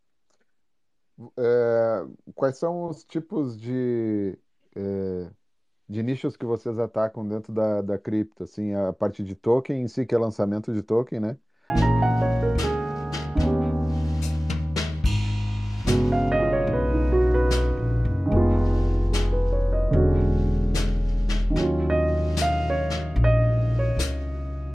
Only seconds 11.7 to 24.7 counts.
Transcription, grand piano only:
11.71 13.36 E3 soft
11.71 13.38 A#3 soft
11.79 13.40 C#4 soft
11.79 12.62 G#4 soft
11.79 12.05 A#5 medium
12.02 12.29 F#5 medium
12.22 12.38 C#5 medium
12.43 12.55 A#4 medium
12.63 13.37 G#4 medium
13.35 15.01 D#3 soft
13.35 15.03 B3 soft
13.42 15.05 C#4 soft
13.42 15.07 G4 soft
15.86 18.31 C#3 soft
15.86 18.27 G#3 soft
15.86 18.31 B3 soft
15.86 17.11 F#4 soft
16.12 16.40 F5 medium
16.32 16.49 D#5 medium
16.39 18.30 C#4 soft
16.39 18.32 F4 soft
16.53 16.66 C#5 medium
16.73 16.97 B4 medium
16.94 17.21 D#4 soft
17.12 17.30 F#4 medium
17.34 18.53 B4 medium
18.26 19.91 D#3 soft
18.26 19.91 G#3 soft
18.33 19.94 B3 soft
18.33 19.96 F4 medium
19.12 19.51 G#4 soft
19.32 19.67 B4 soft
19.53 19.77 C#5 soft
19.73 20.01 D#5 soft
19.91 21.54 D3 soft
19.91 21.55 G#3 soft
19.91 21.55 C#4 soft
19.96 21.56 F#4 medium
21.50 24.74 D#3 soft
21.50 24.74 F#3 soft
21.58 24.74 C#4 soft
21.58 24.74 F4 soft
21.90 22.36 D#5 medium
22.42 22.65 F5 medium
22.70 23.16 C#5 medium
23.24 23.71 D#5 medium
23.79 24.74 C#5 medium

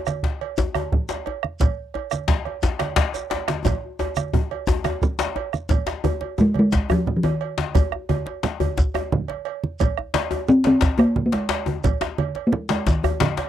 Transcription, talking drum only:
6.41 6.48 G#3 loud
6.59 6.89 G#3 loud
6.92 7.16 F3 loud
7.16 7.25 F3 medium
7.24 7.62 D#3 medium
10.49 10.64 C4 loud
10.67 10.98 C4 loud
10.99 11.26 A#3 loud
11.26 11.35 A#3 medium
11.34 11.72 G#3 medium
12.47 12.54 A#3 medium
12.52 12.69 G#3 medium
12.70 12.85 G#3 medium
12.88 13.48 D#3 medium

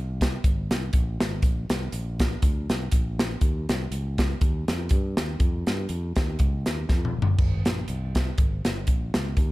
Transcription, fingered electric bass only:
0.00 0.36 C2 medium
0.44 0.67 G#1 medium
0.71 0.90 C2 medium
0.94 1.17 A#1 medium
1.21 1.40 G#1 medium
1.42 1.66 A#1 medium
1.70 1.89 C2 medium
1.93 2.35 A#1 medium
2.42 2.66 D2 medium
2.70 2.89 C2 medium
2.93 3.35 A#1 medium
3.41 3.65 D#2 medium
3.69 3.88 C2 medium
3.91 4.33 C#2 medium
4.41 4.65 D#2 medium
4.68 4.87 F2 medium
4.91 5.14 G2 medium
5.18 5.37 D#2 medium
5.40 5.63 F2 medium
5.67 5.86 G2 medium
5.89 6.13 F2 medium
6.17 6.36 D#2 medium
6.40 6.63 C#2 loud
6.67 6.86 D#2 medium
6.89 7.13 F2 medium
7.17 7.35 G1 medium
7.39 7.62 G#1 medium
7.66 7.85 A#1 medium
7.88 8.31 C2 medium
8.38 8.61 G#1 medium
8.66 8.84 G1 medium
8.87 9.11 A#1 medium
9.15 9.34 C#2 medium
9.37 9.52 D#2 medium

